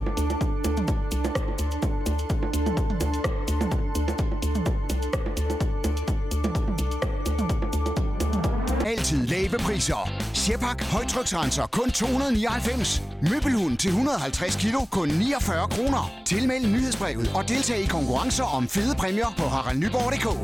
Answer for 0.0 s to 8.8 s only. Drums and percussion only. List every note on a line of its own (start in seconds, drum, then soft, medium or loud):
0.06 low bongo medium
0.17 closed hi-hat medium
0.17 cabasa medium
0.30 closed hi-hat soft
0.30 low bongo soft
0.30 cabasa soft
0.41 kick loud
0.41 closed hi-hat soft
0.41 cabasa medium
0.64 closed hi-hat medium
0.64 low bongo medium
0.64 cabasa medium
0.77 closed hi-hat soft
0.77 mid tom medium
0.77 cabasa soft
0.88 kick loud
0.88 closed hi-hat soft
0.88 low bongo soft
0.88 cabasa medium
1.11 closed hi-hat medium
1.11 cabasa loud
1.24 closed hi-hat soft
1.24 low bongo medium
1.24 cabasa soft
1.35 kick loud
1.35 cross-stick loud
1.35 closed hi-hat soft
1.35 cabasa soft
1.48 low bongo soft
1.58 closed hi-hat medium
1.58 cabasa loud
1.71 closed hi-hat soft
1.71 cabasa soft
1.82 kick loud
1.82 closed hi-hat soft
1.82 low bongo medium
1.82 cabasa medium
2.06 closed hi-hat medium
2.06 low bongo soft
2.06 cabasa loud
2.19 closed hi-hat soft
2.19 cabasa soft
2.30 kick loud
2.30 closed hi-hat soft
2.30 cabasa medium
2.43 low bongo medium
2.53 closed hi-hat medium
2.53 cabasa medium
2.66 closed hi-hat soft
2.66 mid tom medium
2.66 low bongo soft
2.66 cabasa soft
2.77 kick loud
2.77 closed hi-hat soft
2.77 cabasa medium
2.90 closed hi-hat soft
2.90 mid tom medium
3.00 closed hi-hat medium
3.00 low bongo medium
3.00 cabasa medium
3.14 closed hi-hat soft
3.14 cabasa soft
3.24 kick loud
3.24 cross-stick loud
3.24 closed hi-hat soft
3.24 low bongo soft
3.24 cabasa medium
3.48 closed hi-hat loud
3.48 cabasa medium
3.61 closed hi-hat soft
3.61 mid tom medium
3.61 low bongo medium
3.61 cabasa soft
3.71 kick loud
3.71 closed hi-hat soft
3.71 low bongo soft
3.71 cabasa soft
3.95 closed hi-hat medium
3.95 cabasa medium
4.08 closed hi-hat soft
4.08 low bongo medium
4.08 cabasa soft
4.18 kick loud
4.18 closed hi-hat medium
4.18 cabasa soft
4.32 low bongo soft
4.42 closed hi-hat medium
4.42 cabasa medium
4.55 closed hi-hat soft
4.55 mid tom medium
4.55 cabasa soft
4.66 kick loud
4.66 closed hi-hat soft
4.66 low bongo medium
4.66 cabasa medium
4.89 closed hi-hat medium
4.89 low bongo soft
4.89 cabasa medium
5.02 closed hi-hat soft
5.02 cabasa soft
5.13 kick loud
5.13 cross-stick loud
5.13 closed hi-hat soft
5.13 cabasa medium
5.26 low bongo medium
5.37 closed hi-hat medium
5.37 cabasa medium
5.50 closed hi-hat soft
5.50 low bongo soft
5.50 cabasa soft
5.60 kick loud
5.60 closed hi-hat medium
5.60 cabasa soft
5.84 closed hi-hat medium
5.84 low bongo medium
5.84 cabasa medium
5.97 closed hi-hat soft
5.97 cabasa soft
6.08 kick loud
6.08 closed hi-hat medium
6.08 low bongo soft
6.08 cabasa medium
6.31 closed hi-hat medium
6.31 cabasa medium
6.44 closed hi-hat soft
6.44 mid tom medium
6.44 low bongo medium
6.44 cabasa soft
6.55 kick loud
6.55 closed hi-hat soft
6.55 cabasa soft
6.68 mid tom medium
6.68 low bongo soft
6.78 closed hi-hat medium
6.78 cabasa medium
6.91 closed hi-hat soft
6.91 cabasa soft
7.02 kick loud
7.02 cross-stick loud
7.02 closed hi-hat soft
7.02 low bongo medium
7.02 cabasa soft
7.26 closed hi-hat medium
7.26 low bongo soft
7.26 cabasa medium
7.38 closed hi-hat soft
7.38 mid tom medium
7.38 cabasa soft
7.49 kick loud
7.49 closed hi-hat medium
7.49 cabasa medium
7.62 low bongo medium
7.73 closed hi-hat medium
7.73 cabasa medium
7.86 closed hi-hat soft
7.86 low bongo soft
7.86 cabasa soft
7.96 kick loud
7.96 closed hi-hat medium
7.96 cabasa soft
8.20 closed hi-hat medium
8.20 low bongo medium
8.20 cabasa medium
8.33 closed hi-hat soft
8.33 mid tom medium
8.33 cabasa soft
8.44 kick loud
8.44 closed hi-hat medium
8.44 low bongo soft
8.44 cabasa medium
8.67 closed hi-hat medium
8.67 cabasa medium
8.80 closed hi-hat soft
8.80 low bongo medium
8.80 cabasa soft